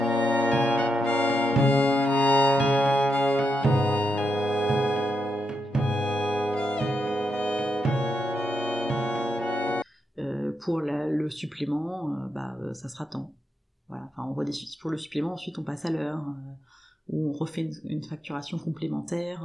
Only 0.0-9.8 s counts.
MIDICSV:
0, 0, Header, 1, 7, 480
1, 0, Start_track
1, 0, Tempo, 522193
1, 1440, Time_signature, 4, 2, 24, 8
1, 9028, End_track
2, 0, Start_track
2, 0, Title_t, "Violin"
2, 0, Program_c, 0, 40
2, 5, Note_on_c, 0, 82, 101
2, 474, Note_on_c, 0, 80, 93
2, 488, Note_off_c, 0, 82, 0
2, 711, Note_off_c, 0, 80, 0
2, 717, Note_on_c, 0, 78, 86
2, 790, Note_off_c, 0, 78, 0
2, 966, Note_on_c, 0, 77, 91
2, 1429, Note_off_c, 0, 77, 0
2, 1434, Note_on_c, 0, 77, 90
2, 1903, Note_off_c, 0, 77, 0
2, 1908, Note_on_c, 0, 82, 122
2, 2391, Note_on_c, 0, 80, 99
2, 2405, Note_off_c, 0, 82, 0
2, 2867, Note_off_c, 0, 80, 0
2, 2872, Note_on_c, 0, 77, 82
2, 3114, Note_on_c, 0, 78, 79
2, 3127, Note_off_c, 0, 77, 0
2, 3342, Note_on_c, 0, 82, 91
2, 3356, Note_off_c, 0, 78, 0
2, 3833, Note_on_c, 0, 80, 75
2, 3847, Note_off_c, 0, 82, 0
2, 5049, Note_off_c, 0, 80, 0
2, 5304, Note_on_c, 0, 80, 74
2, 5982, Note_off_c, 0, 80, 0
2, 6032, Note_on_c, 0, 77, 77
2, 6248, Note_on_c, 0, 75, 65
2, 6262, Note_off_c, 0, 77, 0
2, 6725, Note_off_c, 0, 75, 0
2, 6730, Note_on_c, 0, 75, 65
2, 7201, Note_off_c, 0, 75, 0
2, 7221, Note_on_c, 0, 73, 62
2, 7682, Note_off_c, 0, 73, 0
2, 7688, Note_on_c, 0, 75, 74
2, 8177, Note_on_c, 0, 73, 73
2, 8191, Note_off_c, 0, 75, 0
2, 8650, Note_off_c, 0, 73, 0
2, 8655, Note_on_c, 0, 78, 71
2, 9028, Note_off_c, 0, 78, 0
2, 9028, End_track
3, 0, Start_track
3, 0, Title_t, "Viola"
3, 0, Program_c, 1, 41
3, 6, Note_on_c, 1, 70, 67
3, 943, Note_off_c, 1, 70, 0
3, 948, Note_on_c, 1, 70, 66
3, 1430, Note_on_c, 1, 68, 72
3, 1444, Note_off_c, 1, 70, 0
3, 2389, Note_off_c, 1, 68, 0
3, 2394, Note_on_c, 1, 68, 62
3, 2854, Note_off_c, 1, 68, 0
3, 2860, Note_on_c, 1, 68, 72
3, 3333, Note_off_c, 1, 68, 0
3, 3339, Note_on_c, 1, 68, 62
3, 3822, Note_off_c, 1, 68, 0
3, 3833, Note_on_c, 1, 68, 73
3, 5080, Note_off_c, 1, 68, 0
3, 5295, Note_on_c, 1, 68, 60
3, 6217, Note_off_c, 1, 68, 0
3, 6250, Note_on_c, 1, 68, 42
3, 6721, Note_off_c, 1, 68, 0
3, 6745, Note_on_c, 1, 68, 45
3, 7208, Note_off_c, 1, 68, 0
3, 7218, Note_on_c, 1, 66, 56
3, 8152, Note_off_c, 1, 66, 0
3, 8180, Note_on_c, 1, 66, 48
3, 8641, Note_off_c, 1, 66, 0
3, 8649, Note_on_c, 1, 66, 49
3, 9028, Note_off_c, 1, 66, 0
3, 9028, End_track
4, 0, Start_track
4, 0, Title_t, "Bassoon"
4, 0, Program_c, 2, 70
4, 10, Note_on_c, 2, 61, 74
4, 947, Note_off_c, 2, 61, 0
4, 971, Note_on_c, 2, 61, 69
4, 1434, Note_off_c, 2, 61, 0
4, 1448, Note_on_c, 2, 61, 69
4, 2379, Note_off_c, 2, 61, 0
4, 2390, Note_on_c, 2, 61, 76
4, 2861, Note_off_c, 2, 61, 0
4, 2876, Note_on_c, 2, 61, 70
4, 3357, Note_on_c, 2, 59, 59
4, 3370, Note_off_c, 2, 61, 0
4, 3671, Note_off_c, 2, 59, 0
4, 3838, Note_on_c, 2, 59, 59
4, 5015, Note_off_c, 2, 59, 0
4, 5299, Note_on_c, 2, 59, 50
4, 6219, Note_off_c, 2, 59, 0
4, 6249, Note_on_c, 2, 59, 50
4, 6720, Note_off_c, 2, 59, 0
4, 6735, Note_on_c, 2, 59, 51
4, 7217, Note_on_c, 2, 61, 54
4, 7231, Note_off_c, 2, 59, 0
4, 8170, Note_off_c, 2, 61, 0
4, 8188, Note_on_c, 2, 61, 54
4, 8642, Note_off_c, 2, 61, 0
4, 8648, Note_on_c, 2, 61, 53
4, 9028, Note_off_c, 2, 61, 0
4, 9028, End_track
5, 0, Start_track
5, 0, Title_t, "Harp"
5, 0, Program_c, 3, 46
5, 0, Note_on_c, 3, 46, 59
5, 0, Note_on_c, 3, 58, 55
5, 0, Note_on_c, 3, 61, 51
5, 0, Note_on_c, 3, 73, 57
5, 912, Note_off_c, 3, 58, 0
5, 921, Note_off_c, 3, 61, 0
5, 923, Note_on_c, 3, 58, 59
5, 930, Note_off_c, 3, 73, 0
5, 932, Note_on_c, 3, 61, 59
5, 941, Note_on_c, 3, 73, 58
5, 1394, Note_off_c, 3, 61, 0
5, 1399, Note_on_c, 3, 56, 58
5, 1407, Note_on_c, 3, 61, 58
5, 1411, Note_off_c, 3, 73, 0
5, 1422, Note_on_c, 3, 73, 59
5, 1434, Note_on_c, 3, 49, 65
5, 1439, Note_off_c, 3, 58, 0
5, 1451, Note_off_c, 3, 46, 0
5, 2351, Note_off_c, 3, 56, 0
5, 2360, Note_off_c, 3, 61, 0
5, 2362, Note_on_c, 3, 56, 55
5, 2371, Note_on_c, 3, 61, 59
5, 2374, Note_off_c, 3, 73, 0
5, 2385, Note_on_c, 3, 73, 57
5, 3316, Note_off_c, 3, 56, 0
5, 3327, Note_on_c, 3, 56, 48
5, 3341, Note_on_c, 3, 63, 53
5, 3354, Note_on_c, 3, 71, 50
5, 3362, Note_off_c, 3, 61, 0
5, 3368, Note_on_c, 3, 44, 54
5, 3369, Note_off_c, 3, 73, 0
5, 3370, Note_off_c, 3, 49, 0
5, 3783, Note_off_c, 3, 56, 0
5, 3794, Note_on_c, 3, 56, 52
5, 3798, Note_off_c, 3, 63, 0
5, 3805, Note_off_c, 3, 71, 0
5, 3809, Note_on_c, 3, 63, 53
5, 3816, Note_on_c, 3, 71, 48
5, 5263, Note_on_c, 3, 59, 40
5, 5268, Note_off_c, 3, 63, 0
5, 5276, Note_off_c, 3, 71, 0
5, 5279, Note_on_c, 3, 63, 39
5, 5287, Note_on_c, 3, 71, 40
5, 5290, Note_off_c, 3, 44, 0
5, 5301, Note_on_c, 3, 44, 44
5, 6223, Note_off_c, 3, 59, 0
5, 6234, Note_off_c, 3, 63, 0
5, 6234, Note_on_c, 3, 59, 39
5, 6245, Note_on_c, 3, 63, 41
5, 6246, Note_off_c, 3, 71, 0
5, 6257, Note_on_c, 3, 71, 39
5, 6697, Note_off_c, 3, 59, 0
5, 6708, Note_on_c, 3, 59, 39
5, 6709, Note_off_c, 3, 63, 0
5, 6716, Note_off_c, 3, 71, 0
5, 6720, Note_on_c, 3, 63, 41
5, 6727, Note_on_c, 3, 71, 40
5, 7181, Note_on_c, 3, 61, 40
5, 7190, Note_on_c, 3, 66, 38
5, 7203, Note_on_c, 3, 70, 44
5, 7208, Note_off_c, 3, 56, 0
5, 7214, Note_on_c, 3, 46, 44
5, 7218, Note_off_c, 3, 59, 0
5, 7225, Note_off_c, 3, 63, 0
5, 7228, Note_off_c, 3, 71, 0
5, 7234, Note_off_c, 3, 44, 0
5, 8117, Note_off_c, 3, 61, 0
5, 8128, Note_on_c, 3, 61, 42
5, 8135, Note_off_c, 3, 66, 0
5, 8146, Note_off_c, 3, 70, 0
5, 8146, Note_on_c, 3, 66, 41
5, 8157, Note_on_c, 3, 70, 40
5, 8604, Note_off_c, 3, 61, 0
5, 8614, Note_off_c, 3, 66, 0
5, 8615, Note_on_c, 3, 61, 42
5, 8625, Note_off_c, 3, 70, 0
5, 8625, Note_on_c, 3, 66, 45
5, 8636, Note_on_c, 3, 70, 42
5, 9028, Note_off_c, 3, 46, 0
5, 9028, Note_off_c, 3, 61, 0
5, 9028, Note_off_c, 3, 66, 0
5, 9028, Note_off_c, 3, 70, 0
5, 9028, End_track
6, 0, Start_track
6, 0, Title_t, "Trombone"
6, 0, Program_c, 4, 57
6, 0, Note_on_c, 4, 46, 76
6, 1407, Note_off_c, 4, 46, 0
6, 1440, Note_on_c, 4, 49, 89
6, 3317, Note_off_c, 4, 49, 0
6, 3353, Note_on_c, 4, 44, 71
6, 5017, Note_off_c, 4, 44, 0
6, 5286, Note_on_c, 4, 44, 57
6, 7171, Note_off_c, 4, 44, 0
6, 7210, Note_on_c, 4, 46, 64
6, 9028, Note_off_c, 4, 46, 0
6, 9028, End_track
7, 0, Start_track
7, 0, Title_t, "Frame drum"
7, 486, Note_on_c, 9, 64, 44
7, 578, Note_off_c, 9, 64, 0
7, 716, Note_on_c, 9, 64, 46
7, 807, Note_off_c, 9, 64, 0
7, 1194, Note_on_c, 9, 64, 47
7, 1286, Note_off_c, 9, 64, 0
7, 1433, Note_on_c, 9, 64, 86
7, 1525, Note_off_c, 9, 64, 0
7, 2392, Note_on_c, 9, 64, 51
7, 2484, Note_off_c, 9, 64, 0
7, 2629, Note_on_c, 9, 64, 48
7, 2721, Note_off_c, 9, 64, 0
7, 3116, Note_on_c, 9, 64, 50
7, 3208, Note_off_c, 9, 64, 0
7, 3350, Note_on_c, 9, 64, 79
7, 3442, Note_off_c, 9, 64, 0
7, 4314, Note_on_c, 9, 64, 50
7, 4406, Note_off_c, 9, 64, 0
7, 4562, Note_on_c, 9, 64, 42
7, 4654, Note_off_c, 9, 64, 0
7, 5049, Note_on_c, 9, 64, 49
7, 5140, Note_off_c, 9, 64, 0
7, 5284, Note_on_c, 9, 64, 68
7, 5376, Note_off_c, 9, 64, 0
7, 6258, Note_on_c, 9, 64, 45
7, 6350, Note_off_c, 9, 64, 0
7, 6499, Note_on_c, 9, 64, 42
7, 6591, Note_off_c, 9, 64, 0
7, 6975, Note_on_c, 9, 64, 42
7, 7067, Note_off_c, 9, 64, 0
7, 7215, Note_on_c, 9, 64, 75
7, 7307, Note_off_c, 9, 64, 0
7, 8180, Note_on_c, 9, 64, 45
7, 8272, Note_off_c, 9, 64, 0
7, 8414, Note_on_c, 9, 64, 44
7, 8506, Note_off_c, 9, 64, 0
7, 8891, Note_on_c, 9, 64, 41
7, 8982, Note_off_c, 9, 64, 0
7, 9028, End_track
0, 0, End_of_file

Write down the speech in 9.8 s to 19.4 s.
pour le supplément, bah ça sera tant. Voilà, enfin, on pour le supplément, ensuite on passe à l'heure, euh, ou on refait une, facturation complémentaire.